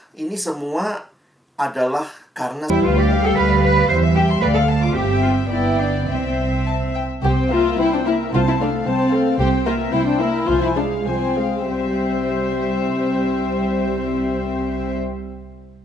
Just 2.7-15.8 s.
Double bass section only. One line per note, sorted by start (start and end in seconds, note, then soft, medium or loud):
2.85 3.28 D2 medium
3.37 3.81 D2 soft
3.89 4.33 E2 medium
4.41 4.86 D2 soft
4.94 5.47 G1 medium
5.50 6.07 G1 soft
6.08 7.02 C2 soft
7.24 7.69 C2 medium
8.33 8.78 C2 medium
9.40 9.84 C2 medium
10.48 10.96 C2 medium
11.68 14.94 C2 soft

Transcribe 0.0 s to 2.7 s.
ini semua adalah karena